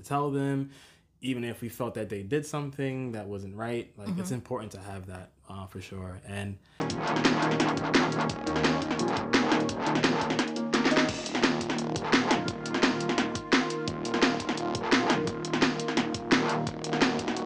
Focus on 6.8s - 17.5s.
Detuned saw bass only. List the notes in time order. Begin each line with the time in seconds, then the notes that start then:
8.29 D#1
8.47 D#2
11.09 D#1
11.61 D#1
12.48 D#1
13.00 D#1
13.88 D#1
14.40 D#1
15.27 D#1
15.97 D#1
16.67 D#1
17.19 D#1